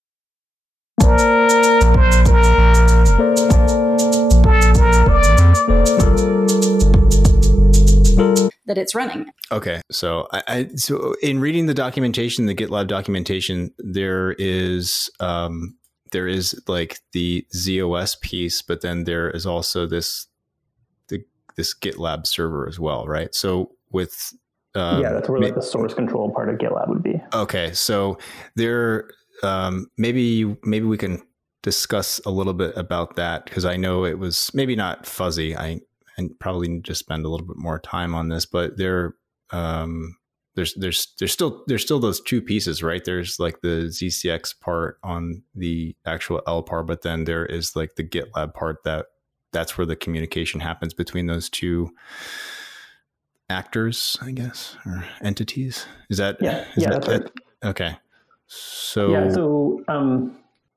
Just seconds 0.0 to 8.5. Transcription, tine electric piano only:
0, 0, Header, 1, 2, 480
1, 0, Start_track
1, 0, Key_signature, -2, "major"
1, 0, Tempo, 625000
1, 773, Time_signature, 4, 2, 24, 8
1, 6533, End_track
2, 0, Start_track
2, 0, Title_t, "Tine electric piano"
2, 0, Program_c, 0, 4
2, 753, Note_on_c, 0, 58, 78
2, 768, Note_on_c, 0, 81, 75
2, 780, Note_on_c, 0, 72, 76
2, 790, Note_on_c, 0, 74, 90
2, 921, Control_c, 0, 64, 127
2, 2418, Note_off_c, 0, 58, 0
2, 2425, Note_off_c, 0, 81, 0
2, 2431, Note_off_c, 0, 72, 0
2, 2436, Note_off_c, 0, 74, 0
2, 2444, Note_on_c, 0, 58, 68
2, 2449, Note_on_c, 0, 69, 61
2, 2455, Note_on_c, 0, 72, 66
2, 2461, Note_on_c, 0, 74, 75
2, 2663, Note_off_c, 0, 58, 0
2, 2666, Note_off_c, 0, 69, 0
2, 2669, Note_off_c, 0, 72, 0
2, 2672, Note_off_c, 0, 74, 0
2, 2676, Note_on_c, 0, 58, 64
2, 2688, Note_on_c, 0, 81, 61
2, 2699, Note_on_c, 0, 72, 58
2, 2710, Note_on_c, 0, 74, 74
2, 4339, Note_off_c, 0, 58, 0
2, 4345, Note_off_c, 0, 81, 0
2, 4350, Note_off_c, 0, 72, 0
2, 4356, Note_off_c, 0, 74, 0
2, 4360, Note_on_c, 0, 58, 65
2, 4367, Note_on_c, 0, 69, 61
2, 4374, Note_on_c, 0, 72, 64
2, 4379, Note_on_c, 0, 74, 76
2, 4581, Note_off_c, 0, 58, 0
2, 4584, Note_off_c, 0, 69, 0
2, 4585, Note_on_c, 0, 55, 83
2, 4588, Note_off_c, 0, 72, 0
2, 4591, Note_off_c, 0, 74, 0
2, 4597, Note_on_c, 0, 65, 78
2, 4611, Note_on_c, 0, 69, 78
2, 4623, Note_on_c, 0, 70, 88
2, 4624, Control_c, 0, 64, 0
2, 4754, Control_c, 0, 64, 127
2, 6254, Note_off_c, 0, 55, 0
2, 6260, Note_off_c, 0, 65, 0
2, 6267, Note_off_c, 0, 69, 0
2, 6273, Note_off_c, 0, 70, 0
2, 6277, Note_on_c, 0, 55, 68
2, 6286, Note_on_c, 0, 65, 65
2, 6291, Note_on_c, 0, 69, 67
2, 6295, Note_on_c, 0, 70, 75
2, 6500, Note_off_c, 0, 55, 0
2, 6504, Note_off_c, 0, 65, 0
2, 6507, Note_off_c, 0, 69, 0
2, 6509, Note_off_c, 0, 70, 0
2, 6533, End_track
0, 0, End_of_file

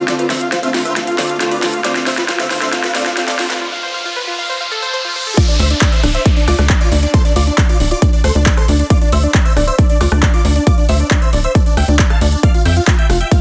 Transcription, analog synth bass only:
0, 0, Header, 1, 2, 480
1, 0, Start_track
1, 0, Key_signature, -1, "minor"
1, 0, Tempo, 441176
1, 88, Time_signature, 4, 2, 24, 8
1, 14589, End_track
2, 0, Start_track
2, 0, Title_t, "Analog synth bass"
2, 0, Program_c, 0, 38
2, 6088, Note_on_c, 0, 38, 102
2, 6246, Note_off_c, 0, 38, 0
2, 6568, Note_on_c, 0, 26, 95
2, 6727, Note_off_c, 0, 26, 0
2, 7047, Note_on_c, 0, 38, 89
2, 7127, Note_off_c, 0, 38, 0
2, 7166, Note_on_c, 0, 38, 92
2, 7326, Note_off_c, 0, 38, 0
2, 7526, Note_on_c, 0, 38, 107
2, 7686, Note_off_c, 0, 38, 0
2, 8006, Note_on_c, 0, 38, 101
2, 8166, Note_off_c, 0, 38, 0
2, 8488, Note_on_c, 0, 26, 96
2, 8647, Note_off_c, 0, 26, 0
2, 8968, Note_on_c, 0, 38, 90
2, 9047, Note_off_c, 0, 38, 0
2, 9089, Note_on_c, 0, 38, 93
2, 9247, Note_off_c, 0, 38, 0
2, 9449, Note_on_c, 0, 38, 104
2, 9607, Note_off_c, 0, 38, 0
2, 9928, Note_on_c, 0, 38, 106
2, 10087, Note_off_c, 0, 38, 0
2, 10407, Note_on_c, 0, 26, 94
2, 10566, Note_off_c, 0, 26, 0
2, 10889, Note_on_c, 0, 38, 87
2, 10968, Note_off_c, 0, 38, 0
2, 11008, Note_on_c, 0, 38, 94
2, 11167, Note_off_c, 0, 38, 0
2, 11368, Note_on_c, 0, 38, 101
2, 11526, Note_off_c, 0, 38, 0
2, 11848, Note_on_c, 0, 38, 104
2, 12007, Note_off_c, 0, 38, 0
2, 12328, Note_on_c, 0, 26, 96
2, 12486, Note_off_c, 0, 26, 0
2, 12807, Note_on_c, 0, 38, 84
2, 12887, Note_off_c, 0, 38, 0
2, 12927, Note_on_c, 0, 38, 88
2, 13086, Note_off_c, 0, 38, 0
2, 13288, Note_on_c, 0, 38, 103
2, 13446, Note_off_c, 0, 38, 0
2, 13769, Note_on_c, 0, 41, 102
2, 13927, Note_off_c, 0, 41, 0
2, 14248, Note_on_c, 0, 29, 96
2, 14407, Note_off_c, 0, 29, 0
2, 14589, End_track
0, 0, End_of_file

